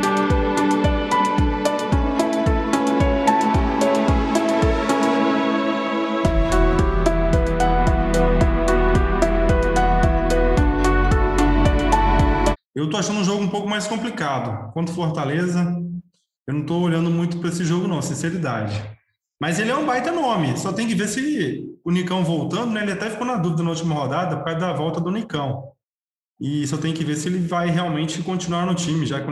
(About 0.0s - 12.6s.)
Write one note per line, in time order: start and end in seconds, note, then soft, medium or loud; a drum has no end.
0.00 1.90 G1 medium
0.00 1.92 G3 medium
0.00 0.57 D4 medium
0.00 1.92 D4 medium
0.00 0.19 G4 medium
0.00 3.66 A4 medium
0.00 0.30 B4 medium
0.00 7.23 B4 medium
0.00 0.84 D5 medium
0.00 1.11 B5 medium
0.00 closed hi-hat medium
0.00 riser medium
0.17 closed hi-hat soft
0.30 0.56 B4 medium
0.30 kick medium
0.30 closed hi-hat soft
0.57 0.83 D4 medium
0.57 closed hi-hat medium
0.71 closed hi-hat soft
0.84 1.10 D5 medium
0.84 kick medium
0.84 closed hi-hat soft
1.11 1.37 B5 medium
1.11 closed hi-hat medium
1.25 closed hi-hat soft
1.38 1.64 D4 medium
1.38 kick loud
1.38 closed hi-hat soft
1.65 1.91 D5 medium
1.65 closed hi-hat medium
1.79 closed hi-hat soft
1.92 6.25 A3 medium
1.92 2.18 C#4 medium
1.92 kick loud
1.92 closed hi-hat soft
2.19 2.35 E4 medium
2.19 closed hi-hat medium
2.33 closed hi-hat soft
2.46 2.72 A4 medium
2.46 kick medium
2.46 closed hi-hat soft
2.59 7.80 E4 medium
2.73 2.99 C#4 loud
2.73 closed hi-hat medium
2.87 closed hi-hat soft
3.00 3.26 C#5 medium
3.00 kick medium
3.00 closed hi-hat soft
3.27 3.53 A5 loud
3.27 closed hi-hat medium
3.41 closed hi-hat soft
3.54 3.80 C#4 medium
3.54 kick loud
3.54 closed hi-hat soft
3.81 4.07 C#5 medium
3.81 closed hi-hat medium
3.87 7.42 C#5 medium
3.95 closed hi-hat soft
4.08 4.34 C#4 medium
4.08 kick medium
4.08 closed hi-hat soft
4.35 4.51 E4 medium
4.35 closed hi-hat medium
4.49 closed hi-hat soft
4.62 4.88 A4 medium
4.62 kick medium
4.62 closed hi-hat soft
4.89 5.15 C#4 loud
4.89 closed hi-hat medium
5.03 closed hi-hat soft
6.25 10.55 E1 medium
6.25 10.57 E3 medium
6.25 6.50 E4 medium
6.25 kick medium
6.25 closed hi-hat soft
6.25 impact medium
6.52 6.67 F#4 medium
6.52 closed hi-hat medium
6.61 11.71 B3 medium
6.79 7.05 G4 medium
6.79 kick loud
6.79 closed hi-hat soft
6.88 10.57 G3 medium
7.06 7.32 E4 loud
7.06 closed hi-hat medium
7.33 7.59 B4 medium
7.33 kick loud
7.33 closed hi-hat soft
7.47 closed hi-hat soft
7.60 7.86 F#5 loud
7.60 closed hi-hat medium
7.78 12.56 F#4 medium
7.87 8.13 E4 medium
7.87 kick loud
7.87 closed hi-hat soft
8.14 8.40 B4 medium
8.14 closed hi-hat medium
8.41 8.67 E4 medium
8.41 kick loud
8.41 closed hi-hat soft
8.68 8.83 F#4 medium
8.68 closed hi-hat medium
8.95 9.21 G4 medium
8.95 kick loud
8.95 closed hi-hat soft
9.22 9.48 E4 loud
9.22 closed hi-hat medium
9.49 9.75 B4 loud
9.49 kick loud
9.49 closed hi-hat soft
9.63 closed hi-hat soft
9.76 10.02 F#5 loud
9.76 closed hi-hat medium
10.03 10.29 E4 medium
10.03 kick loud
10.03 closed hi-hat soft
10.30 10.56 B4 medium
10.30 closed hi-hat medium
10.57 12.56 F#1 medium
10.57 12.56 D3 medium
10.57 10.83 D4 medium
10.57 kick loud
10.57 closed hi-hat soft
10.84 11.00 F#4 medium
10.84 closed hi-hat medium
11.06 12.56 A3 medium
11.11 12.56 E4 medium
11.11 11.37 A4 medium
11.11 kick loud
11.11 closed hi-hat soft
11.38 11.64 D4 loud
11.38 closed hi-hat medium
11.65 11.91 D5 medium
11.65 kick loud
11.65 closed hi-hat soft
11.79 closed hi-hat soft
11.92 12.18 A5 loud
11.92 closed hi-hat medium
12.19 12.45 D4 medium
12.19 kick loud
12.19 closed hi-hat soft
12.46 12.56 D5 medium
12.46 closed hi-hat medium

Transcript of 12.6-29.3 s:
Eu estou achando um jogo um pouco mais complicado. Contra o Fortaleza, eu não estou olhando muito para esse jogo, não, sinceridade. Mas ele é um baita nome, só tem que ver se o Nicão voltando, né? Ele até ficou na dúvida na última rodada por causa da volta do Nicão. E só tem que ver se ele vai realmente continuar no time, já que o